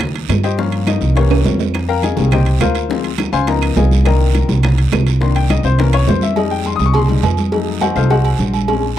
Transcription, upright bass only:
0.00 0.26 D#2 loud
0.29 0.96 G2 medium
1.01 1.42 C2 loud
1.44 2.12 F2 medium
2.17 2.58 C2 loud
2.60 3.27 D2 medium
3.32 3.73 C#2 loud
3.76 4.43 C2 loud
4.49 4.89 C2 loud
4.92 5.59 C2 loud
5.64 6.04 C2 loud
6.07 6.74 F2 medium
6.79 7.20 C2 loud
7.23 7.90 F2 medium
7.95 8.36 C2 loud
8.39 8.99 A#1 loud

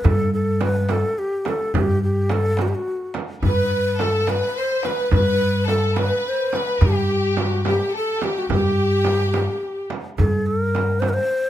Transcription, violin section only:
3.43 3.96 B4 medium
3.99 4.28 A4 medium
4.28 4.56 B4 medium
4.57 4.85 C5 medium
4.85 5.12 B4 medium
5.13 5.65 B4 medium
5.67 5.96 A4 medium
5.95 6.51 B4 medium
6.53 6.79 B4 medium
6.79 7.64 G4 medium
7.65 7.91 G4 medium
7.93 8.21 A4 medium
8.21 8.49 G4 medium
8.50 9.87 G4 medium

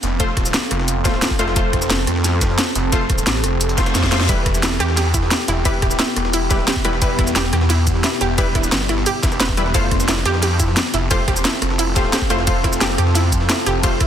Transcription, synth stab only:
0.00 0.18 A3 medium
0.00 0.18 F4 medium
0.00 0.18 C5 medium
0.20 0.29 A3 loud
0.20 0.29 F4 medium
0.20 0.29 C5 loud
1.05 1.37 A3 medium
1.05 1.37 F4 medium
1.05 1.37 C5 medium
1.39 1.45 A3 loud
1.39 1.45 F4 medium
1.39 1.45 C5 loud
1.56 2.91 A3 medium
1.56 2.91 F4 medium
1.56 2.91 C5 loud
2.93 3.02 A3 loud
2.93 3.02 F4 medium
2.93 3.02 C5 loud
3.78 4.10 A3 medium
3.78 4.10 F4 medium
3.78 4.10 C5 medium
4.12 4.18 A3 medium
4.12 4.18 F4 medium
4.12 4.18 C5 loud
4.29 5.63 G3 medium
4.29 5.63 E4 medium
4.29 5.63 B4 medium
5.65 5.74 G3 loud
5.65 5.74 E4 medium
5.65 5.74 B4 loud
6.51 6.83 G3 medium
6.51 6.83 E4 medium
6.51 6.83 B4 medium
6.85 6.90 G3 medium
6.85 6.90 E4 medium
6.85 6.90 B4 loud
7.02 8.36 G3 medium
7.02 8.36 E4 medium
7.02 8.36 B4 loud
8.38 8.47 G3 loud
8.38 8.47 E4 medium
8.38 8.47 B4 loud
9.57 9.63 G3 medium
9.57 9.63 E4 medium
9.57 9.63 B4 medium
9.74 11.09 A3 medium
9.74 11.09 F4 medium
9.74 11.09 C5 medium
11.11 11.20 A3 loud
11.11 11.20 F4 medium
11.11 11.20 C5 loud
11.96 12.28 A3 medium
11.96 12.28 F4 medium
11.96 12.28 C5 medium
12.30 12.36 A3 loud
12.30 12.36 F4 medium
12.30 12.36 C5 loud
12.47 13.81 A3 medium
12.47 13.81 F4 medium
12.47 13.81 C5 medium
13.83 13.92 A3 loud
13.83 13.92 F4 medium
13.83 13.92 C5 loud

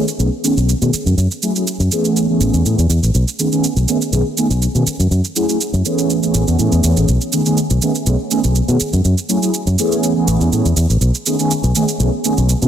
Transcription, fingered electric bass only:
0.19 0.28 B1 medium
0.57 0.72 B1 medium
0.82 0.89 B2 medium
0.93 muted fingered electric bass stroke soft
1.06 1.13 F#2 medium
1.17 1.26 F#2 medium
1.80 1.87 F#2 medium
2.40 2.49 A1 medium
2.53 2.61 E2 medium
2.65 2.74 A2 medium
2.78 2.86 E2 medium
2.89 2.98 E2 medium
3.03 3.10 A1 medium
3.15 3.23 B1 medium
3.76 3.84 B1 medium
4.13 4.21 B1 medium
4.50 4.66 B1 medium
4.75 4.82 B2 medium
4.86 muted fingered electric bass stroke soft
4.99 5.07 F#2 medium
5.11 5.20 F#2 medium
5.74 5.81 F#2 medium
6.34 6.43 A1 medium
6.48 6.55 E2 medium
6.59 6.67 A2 medium
6.72 6.79 E2 medium
6.84 6.92 E2 medium
6.97 7.04 A1 medium
7.08 7.17 B1 medium
7.71 7.78 B1 medium
8.07 8.15 B1 medium
8.44 8.59 B1 medium
8.68 8.76 B2 medium
8.80 muted fingered electric bass stroke soft
8.93 9.01 F#2 medium
9.05 9.13 F#2 medium
9.67 9.74 F#2 medium
10.27 10.36 A1 medium
10.40 10.48 E2 medium
10.52 10.61 A2 medium
10.65 10.73 E2 medium
10.76 10.85 E2 medium
10.90 10.97 A1 medium
11.01 11.10 B1 medium
11.64 11.71 B1 medium
12.00 12.08 B1 medium
12.38 12.53 B1 medium
12.62 12.67 B2 medium

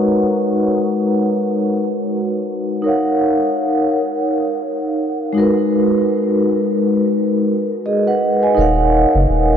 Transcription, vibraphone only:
0.00 2.44 G#3 medium
0.00 2.45 D#4 medium
0.00 2.46 F#4 medium
0.00 2.47 A#4 medium
0.00 2.48 B4 medium
0.00 2.86 C#5 soft
2.82 5.30 D#4 medium
2.82 5.30 A#4 medium
2.82 5.31 C#5 medium
2.87 5.32 F5 medium
2.87 5.33 F#5 medium
5.33 8.16 G#3 medium
5.33 8.16 D#4 medium
5.33 8.17 F#4 medium
5.38 7.82 A#4 medium
5.38 7.83 B4 medium
7.86 8.06 G#4 medium
7.86 8.05 D#5 medium
8.07 8.41 B4 medium
8.07 8.41 F#5 medium
8.43 8.77 D#5 medium
8.43 8.76 G#5 medium
8.55 9.57 D#4 medium
8.55 9.57 A#4 medium
8.55 9.57 C#5 medium
8.60 9.57 F5 medium
8.60 9.57 F#5 medium

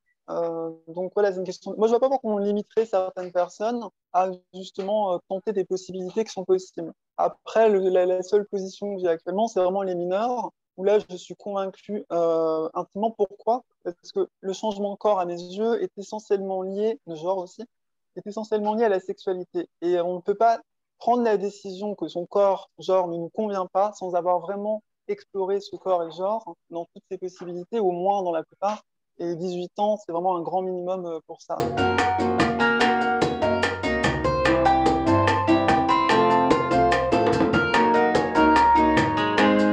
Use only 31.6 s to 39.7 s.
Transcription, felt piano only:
31.60 31.75 F5 medium
31.77 31.82 F#5 medium
31.98 32.41 F#5 medium
32.38 32.58 F5 medium
32.59 32.81 G#5 medium
32.79 32.99 F#5 loud
33.01 33.39 F#5 medium
33.42 33.80 D#5 medium
34.65 35.04 G5 medium
35.07 35.26 A5 medium
35.27 35.66 A5 medium
35.68 35.90 G5 medium
35.89 36.08 B5 loud
36.09 36.28 A5 loud
36.30 36.68 A5 medium
36.71 37.09 F5 medium
37.74 37.95 A#5 medium
37.94 38.16 F#5 medium
38.15 38.36 G#5 medium
38.35 38.54 A#5 medium
38.55 39.34 A#5 medium
39.37 39.72 G#5 medium

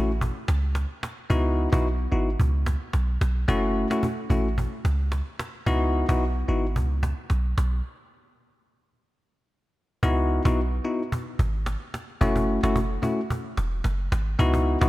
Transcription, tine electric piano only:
0.00 0.11 A3 medium
0.00 0.11 C#4 medium
0.00 0.11 E4 medium
0.00 0.11 F#4 medium
1.30 1.69 B3 medium
1.30 1.69 D#4 medium
1.30 1.69 E4 medium
1.30 1.69 F#4 loud
1.72 1.87 B3 medium
1.72 1.87 D#4 medium
1.72 1.87 E4 medium
1.72 1.87 F#4 medium
2.12 2.29 B3 medium
2.12 2.29 D#4 medium
2.12 2.29 E4 medium
2.12 2.29 F#4 medium
3.48 3.87 A3 medium
3.48 3.87 C#4 medium
3.48 3.87 E4 medium
3.48 3.87 F#4 loud
3.90 4.05 A3 medium
3.90 4.05 C#4 medium
3.90 4.06 E4 medium
3.90 4.06 F#4 medium
4.30 4.47 A3 medium
4.30 4.47 C#4 medium
4.30 4.47 E4 medium
4.30 4.47 F#4 medium
5.66 6.05 B3 loud
5.66 6.05 D#4 medium
5.66 6.05 E4 medium
5.66 6.05 F#4 loud
6.09 6.24 B3 medium
6.09 6.24 D#4 medium
6.09 6.24 E4 medium
6.09 6.24 F#4 medium
6.48 6.65 B3 medium
6.48 6.65 D#4 medium
6.48 6.66 E4 medium
6.48 6.66 F#4 medium
10.03 10.42 B3 medium
10.03 10.42 D#4 medium
10.03 10.42 E4 medium
10.03 10.42 F#4 loud
10.45 10.60 B3 medium
10.45 10.60 D#4 medium
10.45 10.60 E4 medium
10.45 10.60 F#4 medium
10.84 11.02 B3 medium
10.84 11.02 D#4 medium
10.84 11.02 E4 medium
10.84 11.02 F#4 medium
12.21 12.60 A3 medium
12.21 12.60 C#4 medium
12.21 12.60 E4 medium
12.21 12.60 F#4 loud
12.63 12.78 A3 medium
12.63 12.78 C#4 medium
12.63 12.78 E4 medium
12.63 12.78 F#4 medium
13.02 13.20 A3 medium
13.02 13.20 C#4 medium
13.02 13.20 E4 medium
13.02 13.20 F#4 medium
14.39 14.78 B3 medium
14.39 14.78 D#4 medium
14.39 14.78 E4 medium
14.39 14.78 F#4 loud
14.81 14.89 B3 medium
14.81 14.89 D#4 medium
14.81 14.89 E4 medium
14.81 14.89 F#4 medium

